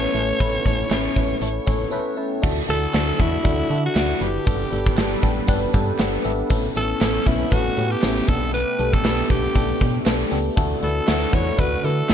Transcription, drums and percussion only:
0.15 open hi-hat medium
0.40 kick loud
0.40 closed hi-hat medium
0.66 kick medium
0.66 closed hi-hat medium
0.91 snare loud
0.91 clap medium
0.91 closed hi-hat medium
1.16 kick medium
1.16 closed hi-hat medium
1.42 closed hi-hat medium
1.67 kick medium
1.67 closed hi-hat medium
2.43 kick loud
2.43 crash loud
2.69 closed hi-hat medium
2.94 snare loud
2.94 clap medium
2.94 closed hi-hat medium
3.20 kick medium
3.20 closed hi-hat medium
3.45 kick medium
3.45 closed hi-hat medium
3.70 closed hi-hat medium
3.95 snare loud
3.95 clap medium
3.95 closed hi-hat loud
4.22 closed hi-hat medium
4.47 kick loud
4.47 closed hi-hat loud
4.73 closed hi-hat medium
4.86 kick medium
4.97 snare loud
4.97 clap medium
4.97 closed hi-hat medium
5.23 kick medium
5.23 closed hi-hat medium
5.48 kick loud
5.48 closed hi-hat medium
5.74 kick medium
5.74 closed hi-hat medium
5.99 snare loud
5.99 clap medium
5.99 closed hi-hat loud
6.25 closed hi-hat medium
6.50 kick loud
6.50 closed hi-hat medium
6.76 closed hi-hat medium
7.01 snare loud
7.01 clap medium
7.01 closed hi-hat medium
7.01 tambourine medium
7.26 kick medium
7.26 closed hi-hat medium
7.52 kick medium
7.52 closed hi-hat medium
7.77 closed hi-hat medium
8.02 snare loud
8.02 clap medium
8.02 closed hi-hat loud
8.02 tambourine medium
8.28 kick loud
8.28 closed hi-hat medium
8.54 closed hi-hat loud
8.79 closed hi-hat medium
8.93 kick medium
9.04 snare loud
9.04 clap medium
9.04 closed hi-hat medium
9.04 tambourine medium
9.30 kick medium
9.30 closed hi-hat medium
9.55 kick loud
9.55 closed hi-hat medium
9.81 kick medium
9.81 closed hi-hat medium
10.06 snare loud
10.06 clap medium
10.06 closed hi-hat loud
10.06 tambourine medium
10.32 open hi-hat medium
10.57 kick loud
10.57 closed hi-hat loud
10.83 closed hi-hat medium
11.08 snare loud
11.08 clap medium
11.08 closed hi-hat medium
11.08 tambourine medium
11.33 kick medium
11.33 closed hi-hat medium
11.58 kick loud
11.58 closed hi-hat medium
11.84 closed hi-hat medium
12.09 snare loud
12.09 clap medium
12.09 closed hi-hat loud
12.09 tambourine medium

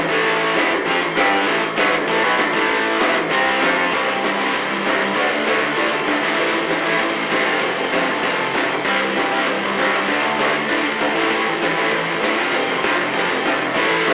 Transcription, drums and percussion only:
0.09 kick loud
0.24 kick loud
0.24 crash medium
0.55 snare loud
0.55 crash medium
0.71 kick medium
0.86 kick loud
0.86 crash medium
1.16 snare loud
1.16 crash medium
1.31 kick loud
1.47 kick loud
1.47 crash medium
1.77 snare loud
1.77 crash medium
1.93 kick loud
2.08 kick loud
2.08 crash medium
2.38 snare loud
2.38 crash medium
2.53 kick medium
2.69 kick loud
2.69 crash medium
3.00 snare loud
3.00 crash medium
3.16 kick loud
3.31 kick loud
3.31 crash medium
3.62 snare loud
3.62 crash medium
3.77 kick loud
3.92 kick loud
3.92 crash medium
4.08 crash medium
4.16 kick medium
4.23 snare loud
4.23 crash medium
4.39 crash medium
4.54 kick loud
4.54 crash medium
4.70 crash medium
4.77 kick medium
4.85 snare loud
4.85 crash medium
5.00 crash medium
5.15 kick loud
5.15 crash medium
5.32 crash medium
5.38 kick medium
5.46 snare loud
5.46 crash medium
5.61 crash medium
5.76 kick loud
5.76 crash medium
5.92 crash medium
6.00 kick medium
6.07 snare loud
6.07 crash medium
6.23 crash medium
6.38 kick loud
6.38 crash medium
6.54 crash medium
6.61 kick medium
6.69 snare loud
6.69 crash medium
6.84 crash medium
6.99 kick loud
6.99 crash medium
7.15 crash medium
7.23 kick medium
7.31 snare loud
7.31 crash medium
7.45 crash medium
7.61 kick loud
7.61 crash medium
7.77 crash medium
7.85 kick medium
7.93 snare loud
7.93 crash medium
8.08 crash medium
8.23 kick loud
8.23 crash medium
8.39 crash medium
8.47 kick loud
8.54 snare loud
8.54 crash medium
8.69 crash medium
8.85 kick loud
8.85 crash medium
9.00 crash medium
9.08 kick medium
9.16 snare loud
9.16 crash medium
9.31 crash medium
9.46 kick loud
9.46 crash medium
9.62 crash medium
9.70 kick medium
9.78 snare loud
9.78 crash medium
9.93 crash medium
10.08 kick loud
10.08 crash medium
10.24 crash medium
10.31 kick medium
10.38 snare loud
10.38 crash medium
10.54 crash medium
10.68 kick loud
10.68 crash medium
10.84 crash medium
10.92 kick medium
11.00 snare loud
11.00 crash medium
11.15 crash medium
11.30 kick loud
11.30 crash medium
11.45 crash medium
11.53 kick medium
11.61 snare loud
11.61 crash medium
11.76 crash medium
11.91 kick loud
11.91 crash medium
12.07 crash medium
12.14 kick medium
12.23 snare loud
12.23 crash medium
12.38 crash medium
12.53 kick loud
12.53 crash medium
12.69 crash medium
12.76 kick medium
12.83 snare loud
12.83 crash medium
12.99 crash medium
13.14 kick loud
13.14 crash medium
13.29 crash medium
13.37 kick medium
13.45 snare loud
13.45 crash medium
13.63 snare medium
13.76 kick loud
13.76 crash loud
13.76 crash medium
14.07 snare loud
14.07 crash medium

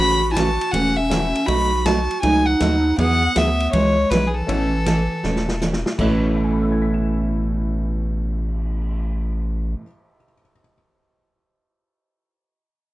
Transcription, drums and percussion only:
0.36 kick soft
0.36 snare medium
0.36 hi-hat pedal medium
0.36 ride medium
0.61 ride medium
0.73 kick soft
0.73 ride medium
1.11 kick soft
1.11 snare medium
1.11 hi-hat pedal medium
1.11 ride medium
1.35 ride soft
1.48 kick soft
1.48 ride medium
1.86 kick soft
1.86 snare medium
1.86 hi-hat pedal medium
1.86 ride medium
2.11 ride soft
2.23 kick soft
2.23 ride medium
2.60 kick soft
2.60 snare medium
2.60 hi-hat pedal soft
2.60 ride medium
2.98 kick soft
2.98 ride medium
3.36 kick soft
3.36 snare medium
3.36 hi-hat pedal medium
3.36 ride medium
3.60 ride soft
3.73 kick soft
3.73 ride medium
4.11 kick soft
4.11 snare medium
4.11 hi-hat pedal medium
4.11 ride medium
4.49 kick soft
4.49 ride medium
4.86 kick soft
4.86 snare medium
4.86 hi-hat pedal medium
4.86 ride medium
5.24 snare medium
5.36 snare medium
5.49 snare medium
5.61 snare medium
5.61 hi-hat pedal medium
5.73 snare medium
5.86 snare medium
5.99 kick medium
5.99 crash medium
6.24 cymbal swell soft

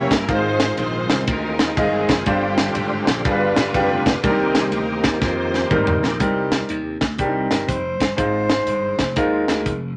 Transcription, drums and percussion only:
0.11 kick medium
0.11 snare loud
0.11 ride medium
0.29 kick loud
0.29 ride medium
0.60 snare loud
0.60 ride medium
0.77 ride medium
1.10 snare loud
1.10 ride soft
1.27 kick loud
1.27 ride medium
1.59 snare loud
1.59 ride medium
1.77 kick loud
1.77 ride medium
2.09 kick medium
2.09 snare loud
2.09 ride medium
2.26 kick loud
2.26 ride medium
2.58 snare loud
2.58 ride medium
2.75 ride medium
3.07 snare loud
3.07 ride soft
3.25 kick loud
3.25 ride medium
3.56 snare loud
3.56 ride medium
3.74 kick medium
3.74 ride medium
4.06 kick medium
4.06 snare loud
4.06 ride medium
4.24 kick loud
4.24 ride medium
4.55 snare loud
4.55 ride medium
4.72 ride medium
5.04 kick medium
5.04 snare loud
5.04 ride soft
5.22 kick loud
5.22 snare medium
5.54 snare medium
5.71 kick loud
5.71 mid tom medium
5.87 floor tom loud
6.04 snare medium
6.20 kick loud
6.20 closed hi-hat medium
6.52 snare loud
6.52 closed hi-hat medium
6.69 closed hi-hat medium
7.01 kick medium
7.01 snare medium
7.01 closed hi-hat soft
7.19 kick medium
7.19 closed hi-hat medium
7.51 snare loud
7.51 closed hi-hat medium
7.69 kick loud
7.69 closed hi-hat medium
8.00 kick medium
8.00 snare loud
8.00 closed hi-hat medium
8.18 kick loud
8.18 closed hi-hat medium
8.50 snare loud
8.50 closed hi-hat medium
8.67 closed hi-hat medium
8.99 kick medium
8.99 snare loud
8.99 closed hi-hat soft
9.16 kick loud
9.16 closed hi-hat medium
9.48 snare loud
9.48 closed hi-hat medium
9.66 kick medium
9.66 closed hi-hat medium

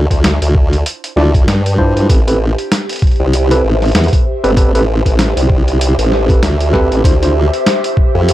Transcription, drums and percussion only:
0.11 kick medium
0.11 closed hi-hat soft
0.24 snare loud
0.24 closed hi-hat medium
0.42 closed hi-hat medium
0.55 kick loud
0.73 closed hi-hat soft
0.86 closed hi-hat medium
1.04 closed hi-hat medium
1.17 snare soft
1.34 kick loud
1.34 closed hi-hat soft
1.48 snare loud
1.48 closed hi-hat medium
1.66 closed hi-hat medium
1.78 kick medium
1.97 closed hi-hat soft
2.09 kick loud
2.09 closed hi-hat medium
2.28 closed hi-hat soft
2.58 closed hi-hat soft
2.72 snare loud
2.72 closed hi-hat medium
2.89 closed hi-hat soft
2.93 closed hi-hat soft
2.96 closed hi-hat soft
2.99 kick loud
2.99 closed hi-hat soft
3.02 closed hi-hat soft
3.07 closed hi-hat soft
3.11 closed hi-hat soft
3.16 closed hi-hat soft
3.33 closed hi-hat medium
3.51 closed hi-hat medium
3.82 snare soft
3.82 closed hi-hat soft
3.85 closed hi-hat soft
3.88 closed hi-hat soft
3.92 snare loud
3.92 closed hi-hat soft
3.95 closed hi-hat medium
3.99 closed hi-hat soft
4.04 closed hi-hat soft
4.08 closed hi-hat soft
4.13 kick loud
4.13 closed hi-hat soft
4.44 closed hi-hat soft
4.57 kick loud
4.57 closed hi-hat medium
4.75 closed hi-hat soft
5.06 kick medium
5.06 closed hi-hat soft
5.19 snare loud
5.19 closed hi-hat medium
5.37 closed hi-hat soft
5.50 kick loud
5.68 closed hi-hat soft
5.81 closed hi-hat medium
5.99 closed hi-hat medium
6.12 snare soft
6.29 kick loud
6.29 closed hi-hat soft
6.43 snare loud
6.43 closed hi-hat medium
6.61 closed hi-hat soft
6.73 kick medium
6.73 snare medium
6.92 closed hi-hat soft
7.04 kick loud
7.04 closed hi-hat medium
7.23 closed hi-hat soft
7.53 closed hi-hat soft
7.66 snare loud
7.66 closed hi-hat medium
7.84 closed hi-hat medium
7.97 kick medium
8.29 closed hi-hat medium

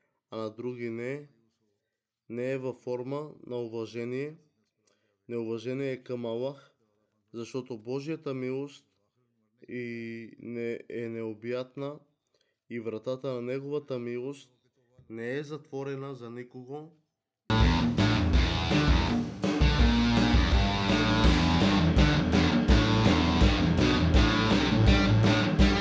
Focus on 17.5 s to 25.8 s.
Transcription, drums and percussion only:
17.60 kick loud
17.60 open hi-hat medium
17.97 snare loud
17.97 open hi-hat medium
18.33 kick loud
18.33 open hi-hat medium
18.70 snare loud
18.70 open hi-hat medium
18.88 kick loud
19.07 open hi-hat medium
19.42 snare loud
19.42 open hi-hat soft
19.61 kick loud
19.79 kick medium
19.79 open hi-hat soft
20.16 snare loud
20.16 open hi-hat medium
20.34 kick loud
20.52 kick loud
20.52 open hi-hat medium
20.88 snare loud
20.88 open hi-hat medium
21.07 snare medium
21.24 kick loud
21.24 snare loud
21.24 crash loud
21.24 crash medium
21.60 snare loud
21.60 crash medium
21.97 kick loud
21.97 snare loud
21.97 crash medium
22.32 snare loud
22.32 crash medium
22.68 kick loud
22.68 snare loud
22.68 crash medium
23.05 snare loud
23.05 crash medium
23.41 kick loud
23.41 snare loud
23.41 crash medium
23.77 snare loud
23.77 crash medium
24.14 kick loud
24.14 snare loud
24.14 crash medium
24.50 snare loud
24.50 crash medium
24.86 kick loud
24.86 snare loud
24.86 crash medium
25.23 snare loud
25.23 crash medium
25.59 kick loud
25.59 snare loud
25.59 crash medium

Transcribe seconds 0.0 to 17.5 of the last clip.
а на други не. Не е във форма на уважение. Неуважение е към Аллах, защото Божията милост и не е необятна и вратата на Неговата милост не е затворена за никого,